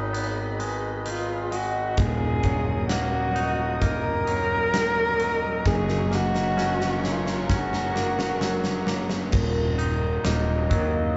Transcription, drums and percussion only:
0.14 closed hi-hat
0.60 closed hi-hat
1.06 closed hi-hat
1.52 closed hi-hat
1.97 kick, closed hi-hat
2.43 kick, closed hi-hat
2.89 snare, closed hi-hat
3.36 closed hi-hat
3.82 kick, closed hi-hat
4.27 closed hi-hat
4.74 snare, closed hi-hat
5.20 closed hi-hat
5.65 kick, snare
5.89 snare
6.12 snare
6.35 snare
6.58 snare
6.81 snare
7.04 snare
7.27 snare
7.50 kick, snare
7.73 snare
7.96 snare
8.19 snare
8.41 snare
8.64 snare
8.87 snare
9.10 snare
9.32 kick, crash
9.79 closed hi-hat
10.25 snare, closed hi-hat
10.71 kick, closed hi-hat

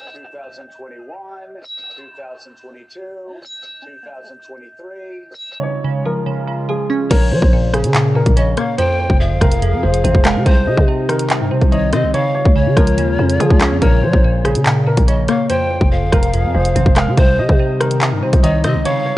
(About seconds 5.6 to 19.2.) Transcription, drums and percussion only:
7.11 kick, closed hi-hat, crash
7.42 kick
7.74 cross-stick, closed hi-hat
7.84 closed hi-hat
7.94 clap, closed hi-hat
8.26 kick, closed hi-hat
8.37 closed hi-hat
8.57 cross-stick, closed hi-hat
8.78 closed hi-hat
9.10 kick
9.41 kick, cross-stick, closed hi-hat
9.52 closed hi-hat
9.62 closed hi-hat
9.94 closed hi-hat
10.05 closed hi-hat
10.15 kick
10.25 cross-stick, clap, closed hi-hat
10.46 kick, closed hi-hat
10.78 kick
11.09 cross-stick, closed hi-hat
11.19 closed hi-hat
11.30 clap, closed hi-hat
11.62 kick, closed hi-hat
11.72 closed hi-hat
11.93 cross-stick, closed hi-hat
12.14 closed hi-hat
12.45 kick
12.77 kick, cross-stick, closed hi-hat
12.87 closed hi-hat
12.98 closed hi-hat
13.29 closed hi-hat
13.40 closed hi-hat
13.50 kick
13.61 cross-stick, clap, closed hi-hat
13.82 kick, closed hi-hat
14.13 kick
14.45 cross-stick, closed hi-hat
14.55 closed hi-hat
14.66 clap, closed hi-hat
14.97 kick, closed hi-hat
15.08 closed hi-hat
15.28 cross-stick, closed hi-hat
15.50 closed hi-hat
15.81 kick
16.13 kick, cross-stick, closed hi-hat
16.23 closed hi-hat
16.34 closed hi-hat
16.65 closed hi-hat
16.76 closed hi-hat
16.86 kick
16.96 cross-stick, clap, closed hi-hat
17.18 kick, closed hi-hat
17.49 kick
17.80 cross-stick, closed hi-hat
17.91 closed hi-hat
18.01 clap, closed hi-hat
18.33 kick, closed hi-hat
18.44 closed hi-hat
18.64 cross-stick, closed hi-hat
18.86 closed hi-hat

